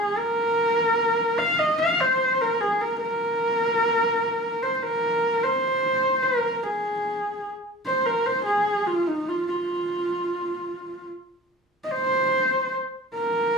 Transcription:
horsehead fiddle
Already playing: G#4
0.18 A#4
1.38 F5
1.59 D#5
1.79 F5
2.00 C5
2.41 A#4
2.61 G#4
2.81 A#4
3.01 A#4
4.62 C5
4.74 C5
4.83 A#4
5.43 C5
6.23 A#4
6.63 G#4
7.86 C5
8.06 A#4
8.26 C5
8.46 G#4
8.87 F4
9.08 D#4
9.29 F4
9.48 F4
11.84 D#5
11.91 C5
13.15 A#4

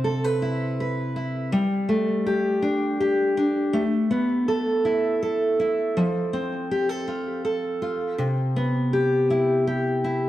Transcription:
steel-string acoustic guitar
Already playing: C3 C4
0.04 A4
0.24 B4
0.42 E4
0.80 B4
1.16 E4
1.52 G3
1.89 A3
2.26 G4
2.62 D4
3.00 G4
3.37 D4
3.73 A3
4.11 B3
4.48 A4
4.85 E4
5.22 A4
5.60 E4
5.97 F3
6.33 C4
6.71 G4
6.89 A4
7.08 F4
7.45 A4
7.82 F4
8.18 C3
8.56 B3
8.93 G4
9.30 E4
9.67 G4
10.04 E4

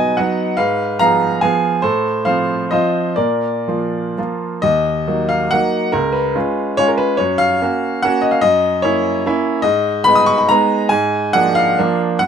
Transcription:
grand piano
Already playing: B2 F#3 B3 D#4 B4 D#5 G#5
0.17 F#3 B3 D#4 D#5 F#5
0.57 G#2 B4 F5
0.99 F3 B3 G#4 F5 A#5
1.41 F3 B3 G#4 F5 G#5
1.82 A2 A4 C5
2.25 F3 C4 F4 C5 F5
2.71 F3 C4 F4 C5 D#5
3.16 A#2 A#4 D5
3.68 F3 A#3 F4
4.18 F3 A#3 F4
4.62 D#2 D#5
5.08 F#3 A#3 D#4
5.29 F5
5.51 F#3 A#3 D#4 F#5
5.92 C#2 A#4
6.12 B4
6.35 G#3 C#4 F4
6.77 G#3 C#4 F4 C#5
6.88 A#4
6.98 B4
7.17 F#2 C#5
7.38 F5
7.62 A#3 C#4 F#4
8.03 A#3 C#4 F#4 F#5
8.22 D#5
8.31 F5
8.41 F#2 D#5
8.82 A#3 C#4 E4 C#5
9.26 A#3 C#4 E4
9.62 G#2 D#5
10.04 G#3 B3 D#4 B5
10.15 D#6
10.26 C#6
10.38 B5
10.49 G#3 B3 D#4 A#5
10.89 G#2 G#5
11.33 F3 A#3 D4 F#5
11.55 F5
11.78 F3 A#3 D4
12.19 F#2 F#5

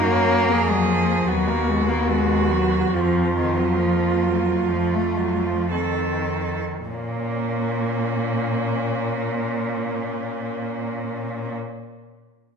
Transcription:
cello
Already playing: F#2 A#3 D#4 F#4
0.13 C#4
0.51 F2 A#3 G#4
0.71 F#3
0.90 F3
1.28 D#2 F#3 B3 F#4
1.49 A#3
1.69 G#3
1.89 A#3
2.08 G#3 F#4
2.51 F#3
2.93 F2 F3 C4 F4
3.36 D#3
3.57 F#3
3.77 F3 A#3
4.22 F#3
4.67 F2 F3 A3
4.93 A3
5.18 F#3
5.45 F3
5.71 D#3 C4 A4
6.87 A#2 A#3 C#4

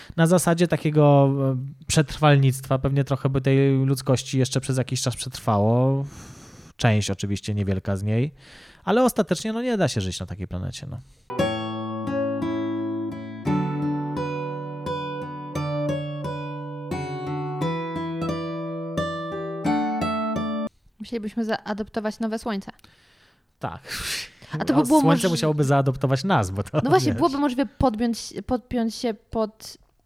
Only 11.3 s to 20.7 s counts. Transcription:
steel-string acoustic guitar
11.39 A2 C#5
12.07 C#4
12.42 E4
13.11 E4
13.45 D3 F#3 B3 D4 A4
13.82 D4
14.17 B4
14.86 B4
15.22 B3
15.55 D3 D5
15.89 C#5
16.24 B4
16.91 C#3 F#4
17.26 D3
17.61 E3 B4
17.96 E4
18.21 E5
18.29 D5
18.97 D5
19.32 G4
19.64 A3 D4 A4 F#5
20.01 E5
20.36 D5

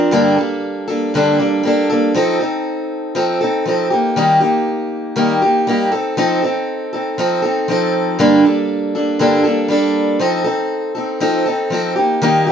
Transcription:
steel-string acoustic guitar
Already playing: F3 C4 D4 A#4
0.11 G2 D3 G3 A#3 D4 A4
0.37 G3 A#3 D4 A4
0.88 G3 A#3 D4 A4
1.14 G2 D3 G3 A#3 D4 A4
1.38 G3 A#3 D4 A4
1.63 G3 A#3 D4 A4
1.89 G3 A#3 D4 A4
2.14 F3 C4 D#4 A4
2.40 C4 D#4 A4
3.15 F3 C4 D#4 A4
3.41 C4 D#4 A4
3.66 F3 C4 D#4 A4
3.90 A#3 D#4 G4
4.16 D#3 G3 A#3 D#4 G4
4.40 A#3 D#4 G4
5.16 D#3 G3 A#3 D#4 G4
5.42 A#3 D#4 G4
5.67 G3 A#3 D#4 G4
5.92 C4 D#4 A4
6.17 F3 C4 D#4 A4
6.42 C4 D#4 A4
6.93 C4 D#4 A4
7.18 F3 C4 D#4 A4
7.42 C4 D#4 A4
7.68 F3 C4 D#4 A4
8.19 G2 D3 G3 A#3 D4 A4
8.44 G3 A4
8.95 G3 A#3 D4 A4
9.19 G2 D3 G3 A#3 D4 A4
9.44 G3 A#3 D4 A4
9.68 G3 A#3 D4 A4
10.19 F3 C4 D#4 A4
10.44 C4 D#4 A4
10.95 C4 D#4 A4
11.20 F3 C4 D#4 A4
11.46 C4 D#4 A4
11.70 F3 C4 D#4 A4
11.96 A#3 D#4 G4
12.22 D#3 G3 A#3 D#4 G4
12.46 D#4 G4

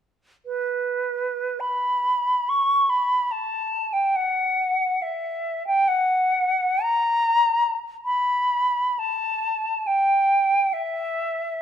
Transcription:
flute
0.46 B4
1.60 B5
2.49 C#6
2.89 B5
3.31 A5
3.93 G5
4.15 F#5
5.02 E5
5.67 G5
5.88 F#5
6.82 A#5
8.05 B5
8.99 A5
9.86 G5
10.73 E5

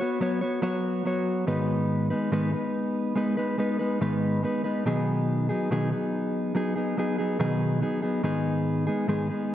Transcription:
clean electric guitar
0.00 B3 F#4 C#5
0.20 F#3 B3 F#4 C#5
0.41 B3 F#4 C#5
0.62 F#3 B3 F#4 C#5
1.05 F#3 B3 F#4 C#5
1.47 G#2 D#3 G#3 B3 D#4 B4
2.10 G#3 B3 D#4 B4
2.32 G#2 D#3 G#3 B3 D#4 B4
2.53 G#3 B3 D#4 B4
3.16 G#3 B3 D#4 B4
3.37 G#3 B3 D#4 B4
3.58 G#3 B3 D#4 B4
3.79 G#3 B3 D#4 B4
4.01 G#2 D#3 G#3 B3 D#4 B4
4.43 G#3 B3 D#4 B4
4.64 G#3 B3 D#4 B4
4.85 B2 D#3 F#3 B3 D#4 G#4
5.49 F#3 B3 D#4 G#4
5.71 B2 D#3 F#3 B3 D#4 G#4
5.92 F#3 B3 D#4 G#4
6.55 F#3 B3 D#4 G#4
6.76 F#3 B3 D#4 G#4
6.97 F#3 B3 D#4 G#4
7.18 F#3 B3 D#4 G#4
7.39 B2 D#3 F#3 B3 D#4 G#4
7.81 F#3 B3 D#4 G#4
8.02 F#3 B3 D#4 G#4
8.23 G#2 D#3 G#3 B3 D#4 G#4
8.87 G#3 B3 D#4 G#4
9.08 G#2 D#3 G#3 B3 D#4 G#4
9.30 G#3 B3 D#4 G#4

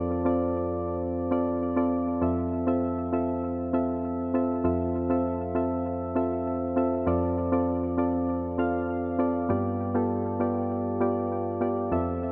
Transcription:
synth keys
Already playing: F2 C4 F4 A4 D5
0.25 C4 F4 A4 D5
1.31 C4 F4 A4 D5
1.76 C4 F4 A4 D5
2.21 F2 C4 F4 A4 E5
2.67 C4 F4 A4 E5
3.13 C4 F4 A4 E5
3.73 C4 F4 A4 E5
4.34 C4 F4 A4 E5
4.64 F2 C4 F4 A4 E5
5.10 C4 F4 A4 E5
5.55 C4 F4 A4 E5
6.15 C4 F4 A4 E5
6.76 C4 F4 A4 E5
7.06 F2 C4 F4 A4 D5
7.52 C4 F4 A4 D5
7.97 C4 F4 A4 D5
8.58 C4 F4 A4 F5
9.19 C4 F4 A4 D5
9.49 G2 B3 F4 G4 D5
9.94 B3 F4 G4 A4
10.40 B3 F4 G4 D5
11.00 B3 F4 G4 D5
11.61 B3 F4 G4 D5
11.91 F2 C4 F4 A4 E5

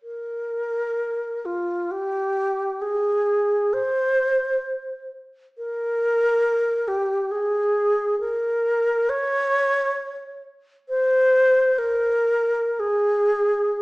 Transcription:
alto flute
0.03 A#4
1.45 F4
1.91 G4
2.82 G#4
3.73 C5
5.58 A#4
6.88 G4
7.31 G#4
8.20 A#4
9.09 C#5
10.89 C5
11.78 A#4
12.80 G#4

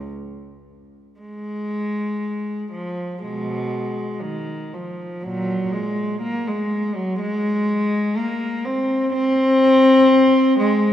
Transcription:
cello
Already playing: C#2
1.20 G#3
2.72 F3
3.23 B2 G#3
4.22 D#3
4.74 F3
5.23 A#2 F#3
5.72 G#3
6.21 A#3
6.48 G#3
6.96 F#3
7.20 G#3
8.17 A#3
8.65 C4
9.13 C4
10.59 G#3

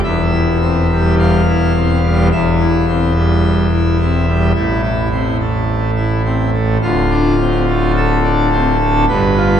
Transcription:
pipe organ
0.03 E1 E2 E5
0.32 E4
0.61 C4
0.91 G3
1.19 F5
1.48 E4
1.75 C4
2.03 G3
2.32 E1 E2 E5
2.60 E4
2.88 C4
3.16 G3
3.72 E4
4.00 C4
4.27 G3
4.55 A1 A2 E4
4.83 E4
5.11 C4
5.40 A3
5.97 E4
6.25 C4
6.53 A3
6.82 D1 D2 F4
7.10 D4
7.40 C4
7.68 A3
7.96 A4
8.24 D4
8.52 C4
8.80 A3
9.08 G1 G2 B4
9.37 F4

